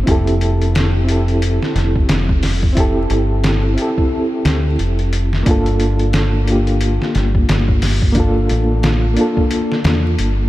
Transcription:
0.03 reed electric piano C4 E4, kick, closed hi-hat
0.07 fingered electric bass F1, reed electric piano G4 A4
0.27 closed hi-hat
0.41 closed hi-hat
0.62 closed hi-hat
0.75 snare, closed hi-hat
1.04 reed electric piano C4 E4
1.09 reed electric piano G4 A4, closed hi-hat
1.28 closed hi-hat
1.42 closed hi-hat
1.63 snare
1.75 fingered electric bass F1, snare, closed hi-hat
1.96 kick
2.09 fingered electric bass F1, snare, closed hi-hat
2.29 kick
2.43 snare, open hi-hat
2.63 kick
2.73 reed electric piano C4 E4
2.77 reed electric piano G4 A4, kick, closed hi-hat
3.10 fingered electric bass G1, closed hi-hat
3.44 snare, closed hi-hat
3.74 reed electric piano C4 E4, closed hi-hat
3.79 reed electric piano G4 A4
3.98 kick
4.45 fingered electric bass D2, snare, closed hi-hat
4.79 fingered electric bass F1, closed hi-hat
4.99 closed hi-hat
5.13 closed hi-hat
5.33 snare
5.43 fingered electric bass G1, reed electric piano A#3 D4, kick, closed hi-hat
5.48 reed electric piano F4 A4
5.66 closed hi-hat
5.80 closed hi-hat
5.99 closed hi-hat
6.13 snare, closed hi-hat
6.44 reed electric piano A#3 D4, closed hi-hat
6.49 reed electric piano F4 G4
6.67 closed hi-hat
6.81 closed hi-hat
7.02 snare
7.15 fingered electric bass G1, snare, closed hi-hat
7.35 kick
7.49 fingered electric bass G1, snare, closed hi-hat
7.68 kick
7.82 snare, open hi-hat
8.02 kick
8.12 reed electric piano A#3 D4, kick, closed hi-hat
8.17 reed electric piano F4 A4
8.49 fingered electric bass A1, closed hi-hat
8.83 snare, closed hi-hat
9.14 reed electric piano A#3 D4, closed hi-hat
9.19 reed electric piano F4 A4
9.37 kick
9.51 closed hi-hat
9.72 snare
9.84 fingered electric bass E2, snare, closed hi-hat
10.18 fingered electric bass G1, closed hi-hat

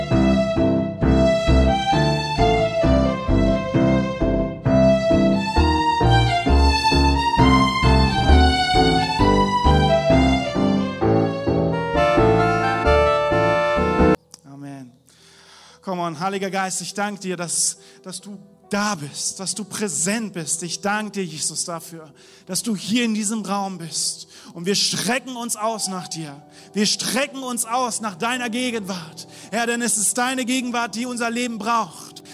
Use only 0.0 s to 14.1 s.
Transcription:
Already playing: violin section E5
0.11 grand piano C2 C3 E3 G3 E4, upright bass C2
0.56 upright bass G1, grand piano G1 G2 C3 E3 G3 E4
1.01 upright bass C2, grand piano C2 C3 E3 A3 E4, violin section E5
1.47 upright bass C2, grand piano C2 C3 E3 A3 E4
1.72 violin section G5
1.92 upright bass D2, grand piano D2 D3 F3 A3 E4, violin section A5
2.38 upright bass A1, grand piano A1 A2 D3 F3 A3 E4, violin section F5
2.61 violin section E5
2.83 grand piano C2 C3 E3 G3 E4, upright bass C2, violin section D5
3.07 violin section C5
3.28 upright bass G1, grand piano G1 G2 C3 E3 G3 E4, violin section E5
3.52 violin section C5
3.74 upright bass C2, grand piano C2 C3 E3 G3 E4
4.20 grand piano G1 G2 C3 E3 G3 E4, upright bass G1
4.65 grand piano C2 C3 E3 G3 E4, upright bass C2, violin section E5
5.10 grand piano G1 G2 C3 E3 G3 E4, upright bass G1
5.37 violin section A5
5.56 grand piano D#2 D#3 F3 A#3 F4, upright bass D#2, violin section A#5
6.00 grand piano A#1 A#2 D#3 F3 A#3 F4, upright bass A#1
6.05 violin section G5
6.28 violin section F5
6.46 grand piano C#2 C#3 F3 A#3 F4, upright bass C#2
6.51 violin section A5
6.91 grand piano C#2 C#3 F3 A#3 F4, upright bass C#2
7.17 violin section A#5
7.37 upright bass C2, grand piano C2 C3 F3 A3 F4, violin section C6
7.83 upright bass C2, grand piano C2 C3 F3 A3 F4, violin section A5
8.10 grand piano B1, upright bass B1, violin section G5
8.17 upright bass C2, grand piano C2
8.22 upright bass C#2, grand piano C#2
8.28 upright bass D2, grand piano D2 D3 A3 C4 F#4, violin section F#5
8.74 upright bass A1, grand piano A1 A2 D3 A3 C4 F#4
9.00 violin section A5
9.19 upright bass G1, grand piano G1 G2 D3 G3 B3 G4, violin section B5
9.64 upright bass D2, grand piano D2 D3 G3 B3 G4, violin section G5
9.89 violin section E5
10.10 upright bass C2, grand piano C2 C3 F3 G3 C4 G4, violin section F5
10.46 violin section D5
10.54 grand piano G1 G2 F3 G3 C4 G4, upright bass G1
10.80 violin section C5
11.01 grand piano A1 A2 E3 A3 C#4 G4, violin section C#5
11.47 grand piano E1 E2 E3 A3 C#4 G4
11.72 bandoneon A#4
11.94 upright bass D2, grand piano D2 D3 F3 A3 D4 A4, bandoneon F4 A4 D5
12.15 grand piano A1 A2 F3 A3 D4 A4, upright bass A1, bandoneon E5
12.39 bandoneon F5
12.63 bandoneon G5
12.84 grand piano D2 D3 F3 A3 D4 A4, upright bass D2, bandoneon A4 D5 F5
13.06 bandoneon E5
13.29 upright bass A1, grand piano A1 A2 F3 A3 D4 A4, bandoneon F4 A4 D5
13.76 upright bass D#2, grand piano D#2 D#3 F#3 B3 D#4 A4
13.97 grand piano D#2 D#3 F#3 B3 D#4, upright bass D#2
14.01 grand piano A4

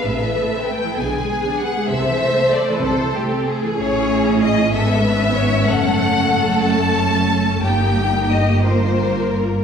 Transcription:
Already playing: violin section B4
0.04 double bass section A1, cello section A2, viola section C3 A4, violin section E5
0.22 viola section E3
0.38 viola section A3
0.54 viola section C4
0.68 viola section A3, violin section G5
0.86 viola section E3
0.98 double bass section B1, cello section B2, viola section D3 G#4, violin section G#4 G#5
1.17 viola section G#3
1.32 viola section B3
1.47 viola section D4
1.58 violin section F#5
1.62 viola section B3
1.77 viola section G#3
1.89 double bass section C2, cello section C3, violin section C5 E5
1.93 viola section C3 A4
2.09 viola section E3
2.25 viola section A3
2.39 viola section C4
2.52 viola section A3, violin section D5
2.69 viola section E3, violin section B4
2.82 double bass section C2, cello section C3, viola section C3, violin section A4 C5
2.99 viola section E3
3.15 viola section A3, violin section G4
3.31 viola section C4
3.46 viola section A3, violin section G#4
3.62 viola section E3
3.77 double bass section A1, cello section A2, viola section C#4 E4, violin section C#5
4.41 violin section D#5
4.73 double bass section G#1, cello section G#2, viola section B3 C#4, violin section A4 E5
5.05 violin section B4
5.35 violin section C#5
5.67 double bass section F#1, cello section F#2, viola section A3, violin section A4 F#5
6.63 viola section C#4, violin section A5
7.63 double bass section G1, cello section G2, viola section A#3 D#4, violin section G4 G5
8.31 violin section D#5
8.63 viola section F4, violin section A#4 C5
9.33 violin section A#4

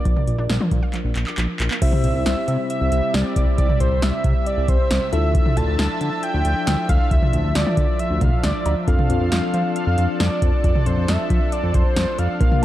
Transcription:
Already playing: tine electric piano D4 F4 A#4, analog synth lead D5
0.05 analog synth bass A#1, synth arpeggio sound F3, kick, closed hi-hat
0.16 synth arpeggio sound A#3, mid tom
0.27 analog synth bass A#1, closed hi-hat
0.38 analog synth bass A#1, synth arpeggio sound D4
0.50 analog synth bass A#1, synth arpeggio sound F3, snare, closed hi-hat
0.61 synth arpeggio sound F4, mid tom
0.71 analog synth bass A#2, synth arpeggio sound F3, kick, closed hi-hat
0.83 synth arpeggio sound F5
0.94 synth arpeggio sound F3, clap, closed hi-hat
1.05 analog synth bass A#1
1.15 analog synth bass A#1, synth arpeggio sound F3, clap, closed hi-hat
1.27 synth arpeggio sound D6, clap
1.38 analog synth bass A#1, synth arpeggio sound F3, clap, closed hi-hat
1.60 analog synth bass A#1, clap, closed hi-hat
1.71 synth arpeggio sound A#3, clap
1.82 analog synth bass C2, analog synth pad C3 G3 E5, tine electric piano C4 E4 G4 C5, analog synth lead E5, kick, closed hi-hat, crash
1.93 mid tom
2.04 analog synth bass C2, closed hi-hat
2.15 analog synth bass C2
2.26 analog synth bass C2, snare, closed hi-hat
2.48 analog synth bass C3, closed hi-hat
2.70 analog synth lead E5, closed hi-hat
2.81 analog synth bass C2
2.92 analog synth bass C2, closed hi-hat
3.14 analog synth bass C2, analog synth lead D5, snare, closed hi-hat
3.36 analog synth bass C2, kick, closed hi-hat
3.58 analog synth bass C2, analog synth lead D5, kick, closed hi-hat
3.69 mid tom
3.80 analog synth bass C2, analog synth lead C5, closed hi-hat
3.91 analog synth bass C2
4.02 analog synth bass C2, analog synth lead E5, snare, closed hi-hat
4.24 analog synth bass C3, kick, closed hi-hat
4.46 analog synth lead D5, closed hi-hat
4.58 analog synth bass C2
4.68 analog synth bass C2, analog synth lead C5, kick, closed hi-hat
4.91 analog synth bass C2, snare, closed hi-hat
5.13 analog synth bass D2, analog synth pad F3 D4, tine electric piano D4 E4 F4 A4, analog synth lead E5, closed hi-hat
5.35 analog synth lead E5, kick, closed hi-hat
5.46 mid tom
5.57 analog synth bass D2, analog synth lead A5, closed hi-hat
5.68 analog synth bass D2
5.79 analog synth bass D2, snare, closed hi-hat
6.01 analog synth bass D3, closed hi-hat
6.23 analog synth lead G5, closed hi-hat
6.34 analog synth bass D2
6.45 analog synth bass D2, closed hi-hat
6.67 analog synth bass D2, snare, closed hi-hat
6.89 analog synth bass D2, analog synth lead F5, kick, closed hi-hat
7.11 analog synth bass D2, analog synth lead E5, kick, closed hi-hat
7.22 mid tom
7.33 analog synth bass D2, closed hi-hat
7.44 analog synth bass D2
7.55 analog synth bass D2, analog synth lead D5, snare, closed hi-hat
7.67 mid tom
7.77 analog synth bass D3, kick, closed hi-hat
7.99 analog synth lead E5, closed hi-hat
8.11 analog synth bass D2
8.21 analog synth bass D2, analog synth lead F5, kick, closed hi-hat, mid tom
8.44 analog synth bass D2, analog synth lead D5, snare, closed hi-hat
8.66 analog synth bass D2, closed hi-hat, cowbell
8.88 analog synth bass F2, tine electric piano C4 D4 F4 A4, analog synth pad A4, analog synth lead F5, kick, closed hi-hat
8.99 mid tom
9.10 analog synth bass F2, closed hi-hat
9.21 analog synth bass F2
9.32 analog synth bass F2, snare, closed hi-hat
9.54 analog synth bass F3, closed hi-hat
9.76 analog synth lead F5, closed hi-hat
9.87 analog synth bass F2
9.98 analog synth bass F2, closed hi-hat
10.20 analog synth bass F2, analog synth lead D5, snare, closed hi-hat
10.42 analog synth bass F2, kick, closed hi-hat
10.64 analog synth bass F2, analog synth lead D5, kick, closed hi-hat
10.75 mid tom
10.86 analog synth bass F2, analog synth lead C5, closed hi-hat
10.97 analog synth bass F2
11.08 analog synth bass F2, analog synth lead E5, snare, closed hi-hat
11.30 analog synth bass F3, kick, closed hi-hat
11.52 analog synth lead D5, closed hi-hat
11.63 analog synth bass F2
11.74 analog synth bass F2, analog synth lead C5, kick, closed hi-hat
11.97 analog synth bass F2, snare, closed hi-hat
12.19 analog synth bass F2, analog synth lead F5, closed hi-hat
12.41 analog synth bass A#1, analog synth pad A#3 F4, tine electric piano A#3 D4 F4 A#4, analog synth lead F5, kick, closed hi-hat
12.52 mid tom

